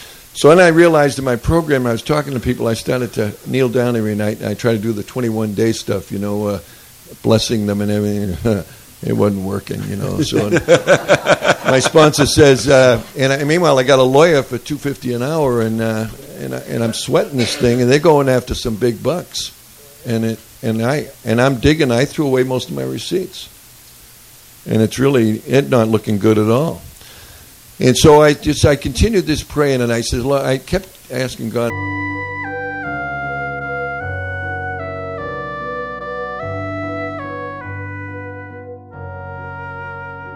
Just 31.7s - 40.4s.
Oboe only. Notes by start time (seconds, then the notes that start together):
Already playing: B5
32.44 G5
32.84 F5
33.61 F5
34.00 F#5
34.79 E5
35.18 D5
36.01 D5
36.40 E5
37.19 C#5
37.62 B4
38.92 A#4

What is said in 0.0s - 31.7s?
So then I realized in my program, I was talking to people. I started to kneel down every night and I tried to do the 21 day stuff. You know, uh, blessing them and everything. it wasn't working. You know. So my sponsor says, uh, and I, meanwhile, I got a lawyer for 250 an hour, and uh, and, I, and I'm sweating this thing, and they're going after some big bucks, and it and I and I'm digging. I threw away most of my receipts, and it's really it not looking good at all. And so I just I continued this praying, and I said, Lord, I kept asking God.